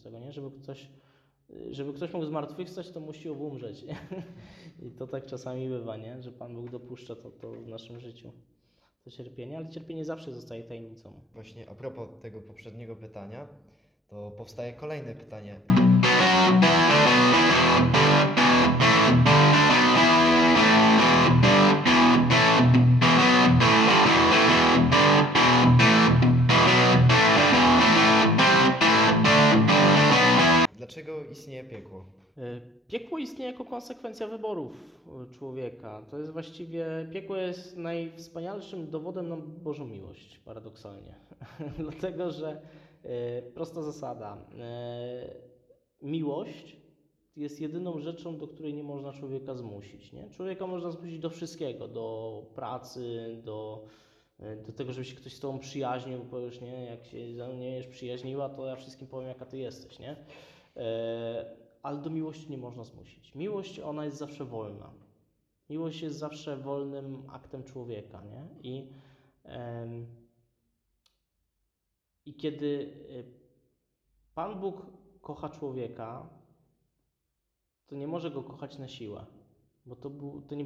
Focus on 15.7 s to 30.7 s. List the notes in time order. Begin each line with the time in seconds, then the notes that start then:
15.77 B2 F#3
16.03 B2 F#3 B3
16.20 F#3 C#4 F#4
16.47 B2 F#3
16.62 E3 B3 E4
16.89 D3 A3 D4
17.06 B2 F#3 B3
17.33 E3 B3 E4
17.50 E2 B2 E3
17.78 E2 B2
17.94 G2 D3 G3
18.21 muted overdriven electric guitar stroke
18.37 E2 B2 E3
18.64 E2 B2
18.81 A2 E3 A3
19.08 E2 B2
19.26 G2 D3 G3
19.53 D3 A3 D4
19.70 B2 F#3 B3
19.96 E3 B3 E4
20.55 A2 E3 A3
20.98 E2 B2 E3
21.26 E2 B2
21.43 G2 D3 G3
21.71 muted overdriven electric guitar stroke
21.86 E2 B2 E3
22.14 E2 B2
22.30 A2 E3 A3
22.58 E2 B2
22.74 E2 B2
23.02 E2 B2 E3
23.18 B2 F#3 B3
23.44 E2 B2
23.60 A2 E3 A3
23.88 G2 D3 G3
24.04 E2 B2 E3
24.31 A2 E3 A3
24.47 E2 B2 E3
24.75 E2 B2
24.92 G2 D3 G3
25.19 muted overdriven electric guitar stroke
25.35 E2 B2 E3
25.63 E2 B2
25.79 A2 E3 A3
26.07 E2 B2
26.22 E2 B2
26.49 E2 B2 E3
26.66 B2 F#3 B3
26.93 E2 B2
27.10 A2 E3 A3
27.36 G2 D3 G3
27.52 E2 B2 E3
27.79 A2 E3 A3
27.95 A2 E3 A3
28.22 A2 E3
28.38 C3 G3 C4
28.65 muted overdriven electric guitar stroke
28.81 A2 E3 A3
29.08 A2 E3
29.25 D3 A3 D4
29.53 A2 E3
29.69 G2 D3 G3
29.95 D3 A3 D4
30.11 B2 F#3 B3
30.39 E3 B3 E4